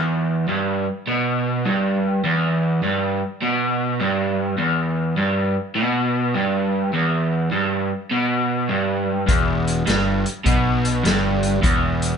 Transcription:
0, 0, Header, 1, 4, 480
1, 0, Start_track
1, 0, Key_signature, 1, "minor"
1, 0, Tempo, 587659
1, 1830, Time_signature, 4, 2, 24, 8
1, 9945, End_track
2, 0, Start_track
2, 0, Title_t, "Overdriven electric guitar"
2, 0, Program_c, 0, 29
2, 0, Note_on_c, 0, 40, 93
2, 383, Note_off_c, 0, 40, 0
2, 397, Note_on_c, 0, 43, 95
2, 699, Note_off_c, 0, 43, 0
2, 878, Note_on_c, 0, 47, 92
2, 1349, Note_off_c, 0, 47, 0
2, 1354, Note_on_c, 0, 43, 97
2, 1827, Note_off_c, 0, 43, 0
2, 1832, Note_on_c, 0, 40, 101
2, 2306, Note_off_c, 0, 40, 0
2, 2312, Note_on_c, 0, 43, 95
2, 2616, Note_off_c, 0, 43, 0
2, 2796, Note_on_c, 0, 47, 95
2, 3268, Note_off_c, 0, 47, 0
2, 3272, Note_on_c, 0, 43, 107
2, 3737, Note_off_c, 0, 43, 0
2, 3740, Note_on_c, 0, 40, 92
2, 4219, Note_off_c, 0, 40, 0
2, 4223, Note_on_c, 0, 43, 94
2, 4532, Note_off_c, 0, 43, 0
2, 4698, Note_on_c, 0, 47, 95
2, 5178, Note_off_c, 0, 47, 0
2, 5181, Note_on_c, 0, 43, 106
2, 5657, Note_off_c, 0, 43, 0
2, 5660, Note_on_c, 0, 40, 95
2, 6136, Note_off_c, 0, 40, 0
2, 6139, Note_on_c, 0, 43, 96
2, 6449, Note_off_c, 0, 43, 0
2, 6627, Note_on_c, 0, 47, 94
2, 7099, Note_on_c, 0, 43, 97
2, 7103, Note_off_c, 0, 47, 0
2, 7570, Note_off_c, 0, 43, 0
2, 7573, Note_on_c, 0, 40, 98
2, 8050, Note_off_c, 0, 40, 0
2, 8054, Note_on_c, 0, 43, 97
2, 8367, Note_off_c, 0, 43, 0
2, 8539, Note_on_c, 0, 47, 98
2, 9013, Note_on_c, 0, 43, 101
2, 9019, Note_off_c, 0, 47, 0
2, 9487, Note_off_c, 0, 43, 0
2, 9490, Note_on_c, 0, 40, 102
2, 9945, Note_off_c, 0, 40, 0
2, 9945, End_track
3, 0, Start_track
3, 0, Title_t, "Fingered electric bass"
3, 0, Program_c, 1, 33
3, 7584, Note_on_c, 1, 28, 76
3, 8033, Note_off_c, 1, 28, 0
3, 8068, Note_on_c, 1, 31, 78
3, 8361, Note_off_c, 1, 31, 0
3, 8545, Note_on_c, 1, 35, 84
3, 8994, Note_off_c, 1, 35, 0
3, 9023, Note_on_c, 1, 31, 83
3, 9473, Note_off_c, 1, 31, 0
3, 9504, Note_on_c, 1, 28, 85
3, 9945, Note_off_c, 1, 28, 0
3, 9945, End_track
4, 0, Start_track
4, 0, Title_t, "Drums"
4, 7584, Note_on_c, 9, 42, 80
4, 7585, Note_on_c, 9, 36, 100
4, 7666, Note_off_c, 9, 36, 0
4, 7666, Note_off_c, 9, 42, 0
4, 7902, Note_on_c, 9, 42, 58
4, 7983, Note_off_c, 9, 42, 0
4, 8061, Note_on_c, 9, 42, 75
4, 8071, Note_on_c, 9, 38, 95
4, 8143, Note_off_c, 9, 42, 0
4, 8152, Note_off_c, 9, 38, 0
4, 8379, Note_on_c, 9, 42, 59
4, 8461, Note_off_c, 9, 42, 0
4, 8543, Note_on_c, 9, 36, 95
4, 8543, Note_on_c, 9, 42, 81
4, 8624, Note_off_c, 9, 42, 0
4, 8625, Note_off_c, 9, 36, 0
4, 8861, Note_on_c, 9, 42, 62
4, 8942, Note_off_c, 9, 42, 0
4, 9026, Note_on_c, 9, 42, 83
4, 9036, Note_on_c, 9, 38, 106
4, 9108, Note_off_c, 9, 42, 0
4, 9118, Note_off_c, 9, 38, 0
4, 9335, Note_on_c, 9, 42, 58
4, 9417, Note_off_c, 9, 42, 0
4, 9502, Note_on_c, 9, 36, 99
4, 9506, Note_on_c, 9, 42, 75
4, 9584, Note_off_c, 9, 36, 0
4, 9587, Note_off_c, 9, 42, 0
4, 9819, Note_on_c, 9, 42, 62
4, 9901, Note_off_c, 9, 42, 0
4, 9945, End_track
0, 0, End_of_file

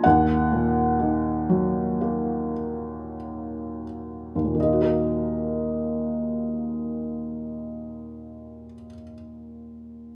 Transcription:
0, 0, Header, 1, 2, 480
1, 0, Start_track
1, 0, Key_signature, -6, "minor"
1, 0, Tempo, 930233
1, 24, Time_signature, 4, 2, 24, 8
1, 504, Tempo, 1015228
1, 984, Tempo, 1190476
1, 1464, Tempo, 1392111
1, 3384, Tempo, 1459854
1, 3844, End_track
2, 0, Start_track
2, 0, Title_t, "Felt piano"
2, 0, Program_c, 0, 0
2, 0, Control_c, 0, 64, 127
2, 18, Note_on_c, 0, 78, 67
2, 29, Note_on_c, 0, 39, 54
2, 31, Control_c, 0, 64, 0
2, 127, Control_c, 0, 64, 127
2, 268, Note_on_c, 0, 46, 35
2, 513, Note_on_c, 0, 51, 37
2, 749, Note_on_c, 0, 54, 35
2, 992, Note_on_c, 0, 58, 35
2, 1200, Note_off_c, 0, 46, 0
2, 1453, Note_off_c, 0, 51, 0
2, 1683, Note_off_c, 0, 78, 0
2, 1689, Note_off_c, 0, 54, 0
2, 1863, Note_off_c, 0, 39, 0
2, 1868, Note_on_c, 0, 39, 28
2, 1899, Note_on_c, 0, 46, 26
2, 1934, Note_on_c, 0, 51, 27
2, 1935, Note_off_c, 0, 58, 0
2, 1950, Control_c, 0, 64, 0
2, 1953, Note_on_c, 0, 75, 36
2, 1964, Note_on_c, 0, 58, 25
2, 1997, Note_on_c, 0, 66, 25
2, 2018, Control_c, 0, 64, 127
2, 2028, Note_on_c, 0, 70, 30
2, 3350, Note_off_c, 0, 39, 0
2, 3381, Note_off_c, 0, 46, 0
2, 3414, Note_off_c, 0, 51, 0
2, 3433, Note_off_c, 0, 75, 0
2, 3443, Note_off_c, 0, 58, 0
2, 3474, Note_off_c, 0, 66, 0
2, 3504, Note_off_c, 0, 70, 0
2, 3844, End_track
0, 0, End_of_file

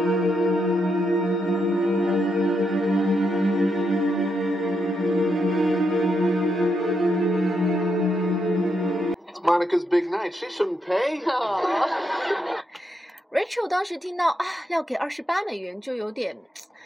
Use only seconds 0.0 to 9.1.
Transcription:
0, 0, Header, 1, 2, 480
1, 0, Start_track
1, 0, Key_signature, -2, "major"
1, 0, Tempo, 500000
1, 8777, End_track
2, 0, Start_track
2, 0, Title_t, "Ambient pad"
2, 0, Program_c, 0, 92
2, 0, Note_on_c, 0, 54, 78
2, 0, Note_on_c, 0, 63, 73
2, 0, Note_on_c, 0, 65, 74
2, 0, Note_on_c, 0, 70, 90
2, 363, Note_off_c, 0, 63, 0
2, 364, Note_off_c, 0, 54, 0
2, 399, Note_on_c, 0, 55, 83
2, 399, Note_on_c, 0, 62, 73
2, 3851, Note_off_c, 0, 65, 0
2, 3851, Note_off_c, 0, 70, 0
2, 3854, Note_off_c, 0, 55, 0
2, 3854, Note_off_c, 0, 62, 0
2, 3891, Note_on_c, 0, 54, 81
2, 3891, Note_on_c, 0, 63, 74
2, 3891, Note_on_c, 0, 65, 71
2, 3891, Note_on_c, 0, 70, 88
2, 5618, Note_off_c, 0, 70, 0
2, 5635, Note_on_c, 0, 69, 88
2, 7346, Note_off_c, 0, 54, 0
2, 7346, Note_off_c, 0, 63, 0
2, 7346, Note_off_c, 0, 65, 0
2, 7363, Note_off_c, 0, 69, 0
2, 7380, Note_on_c, 0, 65, 75
2, 7381, Note_on_c, 0, 55, 80
2, 7381, Note_on_c, 0, 62, 79
2, 7381, Note_on_c, 0, 70, 88
2, 8777, Note_off_c, 0, 55, 0
2, 8777, Note_off_c, 0, 62, 0
2, 8777, Note_off_c, 0, 65, 0
2, 8777, Note_off_c, 0, 70, 0
2, 8777, End_track
0, 0, End_of_file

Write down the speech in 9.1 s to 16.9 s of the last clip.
It's Monica's big night. She shouldn't pay. Rachel 当时听到啊要给二十八美元，就有点